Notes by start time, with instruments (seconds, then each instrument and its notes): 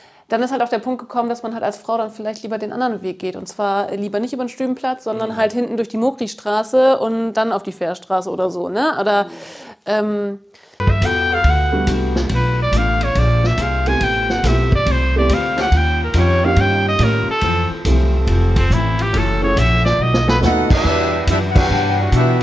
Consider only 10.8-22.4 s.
Already playing: upright bass G2, steel-string acoustic guitar F#4 A4, trumpet B4
10.87 trumpet E5, kick
11.01 upright bass E2, steel-string acoustic guitar G3 B3 F#4 A4, kick, hi-hat pedal, ride
11.05 trumpet G5
11.29 saxophone section G3 B3 F#4 A4
11.34 trumpet F5
11.44 upright bass D2, steel-string acoustic guitar G3 B3 F#4 A4, kick, ride
11.50 trumpet F#5
11.72 grand piano G3 A3 B3 D4 F#4
11.87 upright bass C2, steel-string acoustic guitar G3 B3 F#4 A4, kick, hi-hat pedal, ride
12.16 snare
12.29 upright bass B1, steel-string acoustic guitar B2 A3 D4 F4, kick, ride
12.35 trumpet B4
12.62 trumpet D5
12.72 upright bass A1, steel-string acoustic guitar B2 A3 D4 F4, kick, hi-hat pedal, ride
12.77 trumpet F5
13.01 trumpet C#5, ride
13.15 upright bass A#1, steel-string acoustic guitar A#3 D4 G#4 C5, trumpet D5, kick, ride
13.44 trumpet E5, snare
13.58 upright bass C2, steel-string acoustic guitar A#3 D4 G#4 C5, kick, hi-hat pedal, ride
13.62 trumpet F5
13.86 grand piano A3 B3 C4 E4 G4, trumpet G#5, ride
14.00 upright bass A1, steel-string acoustic guitar A3 C4 G4 B4, trumpet G5, kick, ride
14.30 trumpet F#5, snare
14.43 upright bass B1, steel-string acoustic guitar A3 C4 G4 B4, grand piano A3 B3 C4 E4 G4, trumpet E5, kick, snare, hi-hat pedal, ride
14.72 trumpet D5, kick
14.86 upright bass C2, steel-string acoustic guitar A3 C4 G4 B4, kick, ride
14.91 trumpet C5
15.16 grand piano A3 B3 C4 E4 G4, trumpet D5
15.29 upright bass D2, steel-string acoustic guitar A3 C4 G4 B4, kick, hi-hat pedal, ride
15.34 trumpet F5
15.56 saxophone section F3 C#4 D#4 G4, snare, ride
15.62 trumpet F#5
15.71 upright bass D#2, steel-string acoustic guitar D#3 G3 C#4 F4, kick, ride
15.77 trumpet G5
16.04 trumpet A#4
16.14 upright bass F2, steel-string acoustic guitar D#3 G3 C#4 F4, saxophone section F3 C#4 D#4 G4, kick, hi-hat pedal, ride
16.19 trumpet C#5
16.43 grand piano A#3 C#4 D#4 F4 G4, trumpet F5
16.56 upright bass G2, steel-string acoustic guitar D#3 G3, kick, ride
16.60 steel-string acoustic guitar C#4 F4, trumpet G5
16.88 trumpet D#5
16.99 upright bass A2, steel-string acoustic guitar D#3 G3 C#4 F4, grand piano A#3 C#4 D#4 F4 G4, kick, hi-hat pedal, ride
17.03 trumpet A#4
17.28 trumpet A4, muted upright bass stroke
17.41 upright bass F2, steel-string acoustic guitar F2 E3 A3 C4, saxophone section F3 C4 A4, kick, ride
17.70 muted upright bass stroke
17.85 upright bass C2, steel-string acoustic guitar F2 E3 A3 C4, grand piano A3 C4 E4 F4 G4, kick, hi-hat pedal, ride
18.27 upright bass F1, steel-string acoustic guitar F2 E3 A3 C4, kick, ride
18.56 trumpet C4, kick, ride
18.70 upright bass A1, steel-string acoustic guitar F2 E3 A3 C4, trumpet E4, kick, hi-hat pedal
18.99 trumpet G4, ride
19.12 upright bass F#1, steel-string acoustic guitar F#2 E3 A3 C#4, saxophone section F#3 C#4 E4 A4, kick, ride
19.18 trumpet A4
19.42 grand piano A3 C#4 E4 F#4 G#4, trumpet C#5
19.56 upright bass A#1, steel-string acoustic guitar F#2 E3 A3 C#4, trumpet E5, kick, hi-hat pedal, ride
19.85 trumpet D5, snare
19.98 upright bass B1, steel-string acoustic guitar B2 F#3 A3 D#4, trumpet D#5
20.14 snare
20.27 saxophone section F#3 B3 D#4 A4, trumpet B4, snare
20.41 upright bass D#2, steel-string acoustic guitar B2 F#3 A3 D#4, grand piano A3 B3 D#4 F#4 B4, trombone section A3 D#4 F#4, snare, hi-hat pedal
20.45 trumpet section D#4 A4 B4 F#5
20.70 trombone section G3 B3 E4, trumpet section D4 G4 B4 E5, muted upright bass stroke, kick, crash
20.84 upright bass E2, steel-string acoustic guitar E3 G3 D4 F#4, kick
21.27 upright bass F#2, steel-string acoustic guitar E3 G3 D4 F#4, trombone section G3 B3 E4, trumpet section D4 G4 B4 E5, kick, hi-hat pedal, ride
21.49 trumpet section F#5
21.55 saxophone section E3 G3 D4 F#4, trombone section B3 D4 G4, trumpet section D4 B4 F#5 G5, kick, crash
21.70 upright bass G2, steel-string acoustic guitar E3 G3 D4 F#4
21.98 saxophone section E3 G3 D4 F#4
22.12 upright bass B2, steel-string acoustic guitar E3 G3 D4 F#4, trombone section G3 B3 E4, trumpet section D4 G4 B4 E5, kick, hi-hat pedal, ride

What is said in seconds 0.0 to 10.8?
dann ist halt auch der Punkt gekommen, dass man halt als Frau dann vielleicht lieber den anderen Weg geht. Und zwar lieber nicht über den Stübenplatz, sondern mhm. halt hinten durch die Mokri-Straße und dann auf die Fährstraße oder so. Ne? Oder ähm,